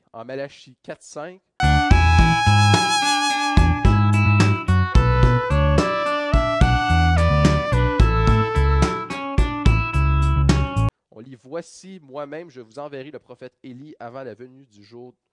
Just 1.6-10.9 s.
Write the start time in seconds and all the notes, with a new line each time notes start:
Already playing: F#5
1.63 D2 D4, closed hi-hat
1.90 E2 E4 G#5, kick, closed hi-hat
2.18 E3, kick, closed hi-hat
2.46 G#2 E4, closed hi-hat
2.74 snare, closed hi-hat
3.02 D4, closed hi-hat
3.29 D4, closed hi-hat
3.57 E2, kick, closed hi-hat
3.85 G#2 E4, kick, closed hi-hat
4.13 E4, closed hi-hat
4.26 G#2
4.40 snare, closed hi-hat
4.68 F#2 F#4, closed hi-hat
4.95 B1 A4 B4, kick, closed hi-hat
5.23 B2, kick, closed hi-hat
5.50 D2 D4 C#5, closed hi-hat
5.78 E4 D5, snare, closed hi-hat
6.06 D4, closed hi-hat
6.33 E5, kick, closed hi-hat
6.61 B1 D4 F#5, kick, closed hi-hat
6.89 E2, closed hi-hat
7.17 B3 D5, snare, closed hi-hat
7.30 D2
7.45 snare, closed hi-hat
7.72 B1 D4 B4, closed hi-hat
7.99 A1 E4 A4, kick, closed hi-hat
8.27 A2, kick, closed hi-hat
8.55 C#2 E4, closed hi-hat
8.82 snare, closed hi-hat
9.10 C#4, snare, closed hi-hat
9.38 D4, kick, closed hi-hat
9.65 A1 E4, kick, closed hi-hat
9.93 C#2 E4, closed hi-hat
10.22 closed hi-hat
10.36 C#2
10.49 C#4, snare, closed hi-hat
10.76 A1, closed hi-hat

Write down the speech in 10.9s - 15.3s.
on lit Voici, moi-même, je vous enverrai le prophète Élie avant la venue du jour